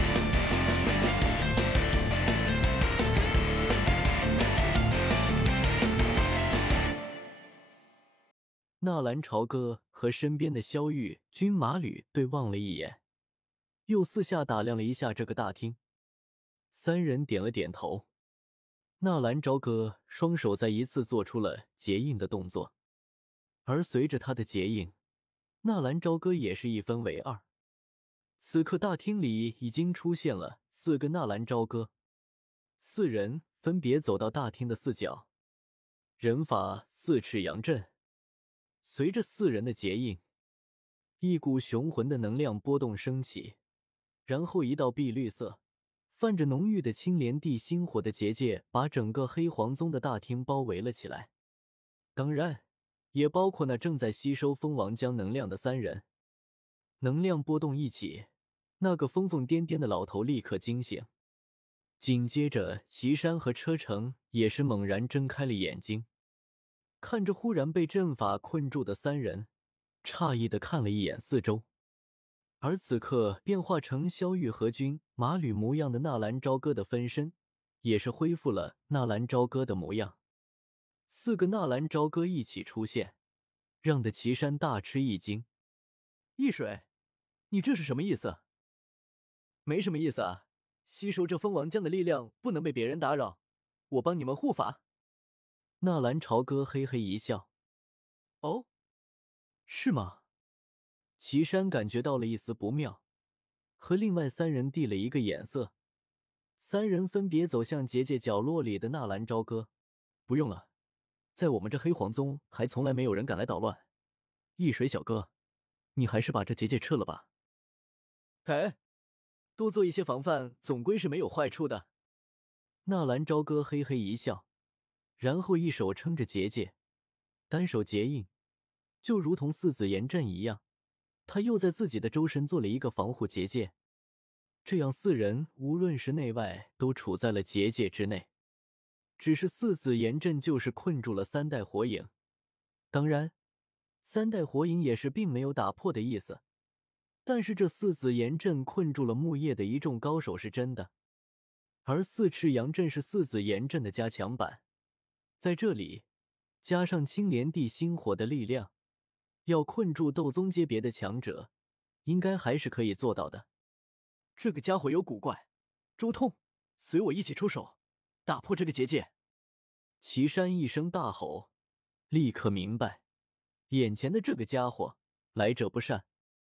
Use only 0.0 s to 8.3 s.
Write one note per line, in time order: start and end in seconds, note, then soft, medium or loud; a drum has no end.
0.00 0.14 D1 medium
0.00 0.15 D2 medium
0.00 0.15 A2 medium
0.00 0.15 D3 loud
0.00 0.47 D3 medium
0.00 0.83 F3 medium
0.00 0.48 A3 medium
0.00 0.83 F4 medium
0.00 0.48 A4 medium
0.00 0.81 D5 medium
0.14 0.31 D1 medium
0.14 0.30 D2 medium
0.14 0.30 A2 medium
0.14 snare loud
0.14 crash medium
0.33 0.50 D#1 loud
0.33 0.50 D#2 loud
0.33 0.51 A#2 loud
0.33 0.51 D#3 loud
0.33 kick loud
0.48 0.83 F1 medium
0.48 0.85 F2 loud
0.48 0.86 C3 medium
0.48 0.86 F3 loud
0.48 0.84 C4 medium
0.48 snare medium
0.68 snare medium
0.85 1.19 G1 medium
0.85 1.21 G2 medium
0.85 1.21 D3 medium
0.85 1.21 G3 medium
0.85 1.21 G3 loud
0.85 1.21 D4 medium
0.85 1.21 G4 medium
0.85 snare medium
0.90 1.06 D5 medium
1.04 1.39 F5 loud
1.04 snare loud
1.21 1.38 D1 medium
1.21 1.38 D2 loud
1.21 1.38 A2 loud
1.21 6.13 D3 medium
1.21 1.39 D3 loud
1.21 6.49 F3 medium
1.21 6.13 A3 medium
1.21 6.48 F4 medium
1.21 6.13 A4 medium
1.21 kick loud
1.21 crash loud
1.21 crash medium
1.39 1.55 D1 medium
1.39 1.53 D2 medium
1.39 1.53 A2 medium
1.39 1.77 C5 loud
1.57 1.73 G1 medium
1.57 1.74 G2 loud
1.57 1.74 D3 loud
1.57 1.75 G3 loud
1.57 snare loud
1.57 crash medium
1.75 1.91 D1 loud
1.75 1.92 D2 medium
1.75 1.92 A2 loud
1.75 1.92 D3 loud
1.75 2.11 D5 loud
1.75 kick loud
1.93 2.09 D1 medium
1.93 2.07 D2 medium
1.93 2.07 A2 medium
1.93 kick medium
1.93 crash medium
2.10 2.26 F1 medium
2.10 2.28 F2 medium
2.10 2.28 C3 loud
2.10 2.28 F3 loud
2.10 2.47 D5 loud
2.28 2.44 A1 medium
2.28 2.45 A2 medium
2.28 2.45 E3 medium
2.28 2.46 A3 loud
2.28 snare loud
2.28 crash medium
2.46 2.63 D1 medium
2.46 2.60 D2 medium
2.46 2.60 A2 medium
2.46 2.83 C5 loud
2.63 2.80 C2 medium
2.63 2.80 C3 loud
2.63 2.80 G3 loud
2.63 2.81 C4 loud
2.63 kick loud
2.63 crash medium
2.81 2.98 D1 medium
2.81 2.98 D2 medium
2.81 2.98 A2 loud
2.81 2.98 D3 loud
2.81 2.99 A#4 medium
2.81 kick loud
2.99 3.16 D1 medium
2.99 3.13 D2 medium
2.99 3.13 A2 medium
2.99 3.15 A4 medium
2.99 snare loud
2.99 crash medium
3.16 3.33 D#1 loud
3.16 3.33 D#2 medium
3.16 3.34 A#2 loud
3.16 3.34 D#3 loud
3.16 3.71 A4 medium
3.16 kick loud
3.34 3.67 D1 loud
3.34 3.68 D2 medium
3.34 3.69 A2 loud
3.34 3.68 D3 loud
3.34 kick loud
3.34 crash medium
3.69 3.85 G1 medium
3.69 3.86 G2 loud
3.69 3.86 D3 loud
3.69 3.87 G3 loud
3.69 3.86 D5 loud
3.69 snare loud
3.69 crash medium
3.87 4.04 F1 loud
3.87 4.04 F2 medium
3.87 4.04 C3 loud
3.87 4.04 F3 loud
3.87 4.22 F5 loud
3.87 kick loud
4.04 4.21 D1 medium
4.04 4.20 D2 loud
4.04 4.21 A2 loud
4.04 4.22 D3 loud
4.04 kick loud
4.04 crash medium
4.22 4.39 D1 medium
4.22 4.36 D2 medium
4.22 4.36 A2 medium
4.22 4.40 C5 medium
4.39 4.57 G1 medium
4.39 4.56 G2 loud
4.39 4.56 D3 loud
4.39 4.57 G3 loud
4.39 4.58 D5 loud
4.39 snare loud
4.39 crash medium
4.57 4.74 D1 medium
4.57 4.74 D2 loud
4.57 4.74 A2 loud
4.57 4.75 D3 loud
4.57 4.75 E5 loud
4.57 kick loud
4.75 4.92 D1 medium
4.75 4.89 D2 medium
4.75 4.90 A2 medium
4.75 4.93 F5 loud
4.75 kick loud
4.75 crash medium
4.92 5.10 F1 loud
4.92 5.09 F2 medium
4.92 5.10 C3 loud
4.92 5.10 F3 loud
4.92 5.10 C5 medium
5.10 5.28 A1 loud
5.10 5.26 A2 medium
5.10 5.27 E3 loud
5.10 5.28 A3 loud
5.10 5.29 D5 loud
5.10 snare loud
5.10 crash medium
5.28 5.45 D1 medium
5.28 5.42 D2 medium
5.28 5.42 A2 medium
5.28 5.45 A4 medium
5.45 5.63 C2 loud
5.45 5.62 C3 loud
5.45 5.63 G3 loud
5.45 5.63 C4 loud
5.45 5.64 C5 loud
5.45 kick loud
5.45 crash medium
5.63 5.80 D1 loud
5.63 5.80 D2 loud
5.63 5.81 A2 loud
5.63 5.81 D3 loud
5.63 5.82 A#4 medium
5.63 kick loud
5.82 5.98 D1 medium
5.82 5.96 D2 medium
5.82 5.96 A2 medium
5.82 5.99 A4 medium
5.82 snare loud
5.82 crash medium
5.99 6.16 D#1 loud
5.99 6.16 D#2 loud
5.99 6.17 A#2 loud
5.99 6.17 D#3 loud
5.99 6.18 A4 medium
5.99 kick loud
6.16 6.50 F1 medium
6.16 6.52 F2 medium
6.16 6.52 C3 loud
6.16 6.52 F3 loud
6.16 6.51 C4 medium
6.16 6.35 C5 medium
6.16 kick loud
6.16 crash medium
6.36 6.52 E5 medium
6.52 6.69 G1 loud
6.52 6.70 G2 loud
6.52 6.70 D3 medium
6.52 6.70 G3 medium
6.52 6.71 G3 medium
6.52 6.69 D4 medium
6.52 6.70 G4 medium
6.52 6.70 D5 medium
6.52 snare medium
6.70 6.87 D1 loud
6.70 6.84 D2 loud
6.70 6.85 A2 loud
6.70 6.85 D3 loud
6.70 6.87 F3 medium
6.70 6.87 A3 medium
6.70 6.87 D4 medium
6.70 6.87 A4 medium
6.70 6.87 D5 medium
6.70 kick loud
6.70 crash loud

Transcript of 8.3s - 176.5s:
纳兰朝歌和身边的萧玉、军马吕对望了一眼，又四下打量了一下这个大厅。三人点了点头。纳兰朝歌双手再一次做出了结印的动作，而随着他的结印，纳兰朝歌也是一分为二。此刻大厅里已经出现了四个纳兰朝歌，四人分别走到大厅的四角，人法四尺阳阵。随着四人的结印，一股雄浑的能量波动升起，然后一道碧绿色、泛着浓郁的青莲地心火的结界把整个黑皇宗的大厅包围了起来。当然，也包括那正在吸收蜂王浆能量的三人。能量波动一起，那个疯疯癫癫的老头立刻惊醒，紧接着，岐山和车程也是猛然睁开了眼睛。看着忽然被阵法困住的三人，诧异的看了一眼四周，而此刻变化成萧玉和君马吕模样的纳兰朝歌的分身，也是恢复了纳兰朝歌的模样。四个纳兰朝歌一起出现，让的岐山大吃一惊。易水，你这是什么意思？没什么意思啊，吸收这蜂王浆的力量不能被别人打扰，我帮你们护法。纳兰朝歌嘿嘿一笑：“哦，是吗？”岐山感觉到了一丝不妙，和另外三人递了一个眼色。三人分别走向结界角落里的纳兰朝歌。不用了，在我们这黑皇宗，还从来没有人敢来捣乱。易水小哥，你还是把这结界撤了吧。哎，多做一些防范，总归是没有坏处的。纳兰朝歌嘿嘿一笑。然后一手撑着结界，单手结印，就如同四子炎阵一样。他又在自己的周身做了一个防护结界，这样四人无论是内外都处在了结界之内。只是四子炎阵就是困住了三代火影，当然，三代火影也是并没有打破的意思。但是这四子炎阵困住了木叶的一众高手是真的，而四赤阳阵是四子炎阵的加强版。在这里，加上青莲地心火的力量，要困住斗宗阶别的强者，应该还是可以做到的。这个家伙有古怪，周通，随我一起出手，打破这个结界！岐山一声大吼，立刻明白，眼前的这个家伙来者不善。